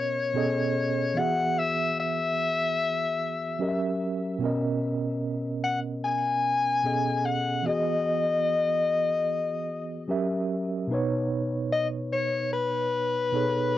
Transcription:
0.00 0.30 B2 medium
0.00 0.31 B3 medium
0.00 0.32 C#4 medium
0.00 0.33 A#4 medium
0.00 1.20 C#5 medium
0.34 1.16 B2 medium
0.34 1.14 B3 medium
0.34 1.17 C#4 medium
0.34 1.17 G#4 medium
0.34 1.17 A4 medium
0.34 1.18 D#5 medium
1.14 3.55 E3 medium
1.14 3.56 B3 medium
1.14 3.56 F#4 medium
1.18 3.57 G#4 medium
1.18 3.58 E5 medium
1.18 1.60 F#5 loud
1.59 1.99 E5 loud
2.00 3.98 E5 loud
3.59 4.41 F#3 medium
3.59 4.41 C#4 medium
3.59 4.41 G4 medium
3.59 4.42 A#4 medium
3.59 3.69 D#5 medium
3.69 4.46 E5 medium
4.38 6.79 B2 medium
4.38 6.80 B3 medium
4.38 6.81 C#4 medium
4.44 6.82 A#4 medium
4.44 6.83 D#5 medium
5.64 5.80 F#5 medium
6.04 7.27 G#5 loud
6.83 7.65 B2 medium
6.83 7.63 B3 medium
6.83 7.66 C#4 medium
6.83 7.66 G#4 medium
6.83 7.66 A4 medium
6.83 7.67 D#5 medium
7.25 7.68 F#5 medium
7.63 10.03 E3 medium
7.63 10.04 B3 medium
7.63 10.05 F#4 medium
7.63 10.09 D#5 loud
7.67 10.06 G#4 medium
7.67 10.07 D#5 medium
10.08 10.89 F#3 medium
10.08 10.90 C#4 medium
10.08 10.90 G4 medium
10.08 10.91 A#4 medium
10.08 10.91 E5 medium
10.87 13.28 B2 medium
10.87 13.29 B3 medium
10.87 13.30 D#4 medium
10.92 13.30 B4 medium
10.92 13.31 C#5 medium
11.72 11.88 D#5 loud
12.13 12.50 C#5 loud
12.53 13.77 B4 loud
13.32 13.77 B2 medium
13.32 13.77 B3 medium
13.32 13.77 D#4 medium
13.32 13.77 G#4 medium
13.32 13.77 A4 medium
13.32 13.77 C#5 medium

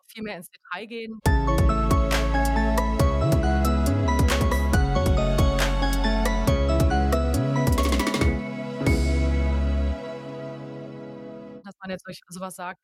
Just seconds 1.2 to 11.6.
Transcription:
1.26 1.57 A1 loud
1.26 2.34 C#3 medium
1.26 2.98 A3 medium
1.26 2.98 A4 medium
1.26 2.98 C#5 medium
1.26 4.70 E5 medium
1.26 1.45 A5 loud
1.26 1.46 A6 medium
1.26 kick loud
1.26 closed hi-hat medium
1.47 2.56 E3 medium
1.47 1.67 C#5 medium
1.47 1.67 C#6 medium
1.58 1.81 A1 loud
1.58 kick medium
1.58 closed hi-hat medium
1.69 2.54 A3 medium
1.69 1.89 E5 medium
1.69 1.88 E6 medium
1.80 1.90 G#1 loud
1.91 2.96 A1 loud
1.91 2.32 C#4 medium
1.91 2.10 C#5 medium
1.91 2.10 C#6 medium
1.91 kick loud
1.91 closed hi-hat medium
2.12 2.99 C#5 loud
2.12 clap loud
2.12 closed hi-hat medium
2.34 2.99 C#4 medium
2.34 2.53 G#5 medium
2.34 2.54 G#6 medium
2.45 closed hi-hat medium
2.56 2.99 A3 medium
2.56 2.75 A5 medium
2.56 2.76 A6 medium
2.77 2.97 B5 medium
2.77 2.97 B6 medium
2.77 cross-stick loud
2.77 closed hi-hat medium
2.99 3.23 C#2 loud
2.99 4.08 C#3 loud
2.99 8.17 C#4 medium
2.99 4.72 G#4 medium
2.99 4.72 B4 medium
2.99 3.20 C#5 medium
2.99 3.19 C#6 medium
2.99 kick loud
2.99 closed hi-hat medium
3.21 4.30 E3 medium
3.21 3.32 E3 loud
3.21 3.41 E5 medium
3.21 3.41 E6 medium
3.32 3.88 C#2 loud
3.32 kick loud
3.32 closed hi-hat medium
3.43 4.29 G#3 medium
3.43 3.63 F#5 medium
3.43 3.62 F#6 medium
3.65 4.07 B3 medium
3.65 3.84 E5 medium
3.65 3.84 E6 medium
3.65 closed hi-hat medium
3.86 4.04 G#2 loud
3.86 4.74 C#4 loud
3.86 closed hi-hat medium
4.03 4.18 C#2 loud
4.08 4.73 B3 medium
4.08 4.27 B5 medium
4.08 4.28 B6 medium
4.19 4.40 C#2 loud
4.19 kick medium
4.19 closed hi-hat medium
4.30 4.74 G#3 medium
4.30 4.50 C#5 medium
4.30 4.50 C#6 medium
4.30 clap loud
4.30 closed hi-hat medium
4.41 4.72 C#2 loud
4.41 kick loud
4.41 closed hi-hat medium
4.51 4.71 B5 medium
4.51 4.71 B6 medium
4.51 cross-stick medium
4.51 open hi-hat medium
4.73 4.97 F#1 loud
4.73 5.82 C#3 medium
4.73 6.46 F#3 medium
4.73 6.46 A4 medium
4.73 6.46 F#5 medium
4.73 4.93 F#5 medium
4.73 4.93 F#6 medium
4.73 kick loud
4.73 closed hi-hat medium
4.95 5.05 F#2 loud
4.95 6.04 F#3 medium
4.95 5.15 C#5 medium
4.95 5.14 C#6 medium
5.06 5.37 F#1 loud
5.06 kick medium
5.06 closed hi-hat medium
5.17 6.03 A3 medium
5.17 5.37 D#5 medium
5.17 5.36 D#6 medium
5.38 6.43 F#1 loud
5.38 5.80 C#4 medium
5.38 5.58 C#5 medium
5.38 5.58 C#6 medium
5.38 kick loud
5.38 closed hi-hat medium
5.60 6.47 C#5 loud
5.60 clap loud
5.60 closed hi-hat medium
5.82 6.47 C#4 medium
5.82 6.01 G#5 medium
5.82 6.02 G#6 medium
5.93 closed hi-hat medium
6.04 6.48 A3 loud
6.04 6.23 A5 loud
6.04 6.24 A6 medium
6.25 6.45 B5 medium
6.25 6.45 B6 medium
6.25 cross-stick loud
6.25 closed hi-hat medium
6.47 6.79 C#2 loud
6.47 8.20 C#3 medium
6.47 7.56 C#3 loud
6.47 8.19 B4 medium
6.47 6.67 C#5 medium
6.47 8.20 E5 medium
6.47 6.67 C#6 medium
6.47 kick loud
6.47 closed hi-hat medium
6.68 7.77 E3 medium
6.68 6.89 E5 medium
6.68 6.88 E6 medium
6.80 7.36 C#2 loud
6.80 kick loud
6.80 closed hi-hat medium
6.90 7.76 G#3 medium
6.90 7.10 F#5 medium
6.90 7.10 F#6 medium
7.12 7.55 B3 medium
7.12 7.32 E5 medium
7.12 7.32 E6 medium
7.12 cross-stick loud
7.12 closed hi-hat medium
7.34 7.65 C#3 loud
7.34 8.21 C#4 loud
7.34 closed hi-hat medium
7.56 8.22 B3 medium
7.56 7.75 B5 medium
7.56 7.76 B6 medium
7.67 7.90 C#2 loud
7.67 kick loud
7.67 closed hi-hat medium
7.72 closed hi-hat medium
7.78 8.21 G#3 medium
7.78 7.98 C#5 medium
7.78 7.97 C#6 medium
7.78 snare medium
7.78 closed hi-hat medium
7.83 snare medium
7.83 closed hi-hat soft
7.89 7.99 B1 loud
7.89 snare medium
7.89 closed hi-hat soft
7.99 8.19 B5 medium
7.99 8.19 B6 medium
7.99 snare medium
7.99 closed hi-hat medium
7.99 open hi-hat medium
8.07 snare loud
8.14 8.30 C#3 medium
8.14 snare loud
8.19 8.33 C#2 loud
8.19 11.50 C#3 medium
8.19 8.32 E3 medium
8.19 8.35 G#3 medium
8.19 11.50 C#4 medium
8.19 11.50 B4 medium
8.19 11.50 E5 medium
8.19 8.33 C#7 medium
8.19 kick loud
8.19 snare medium
8.27 8.37 B3 medium
8.81 11.63 C#3 medium
8.85 9.91 C#2 loud
8.85 11.63 E3 medium
8.85 11.63 G#3 medium
8.85 9.48 C#7 medium
8.85 kick loud
8.85 crash medium
8.93 11.63 B3 loud

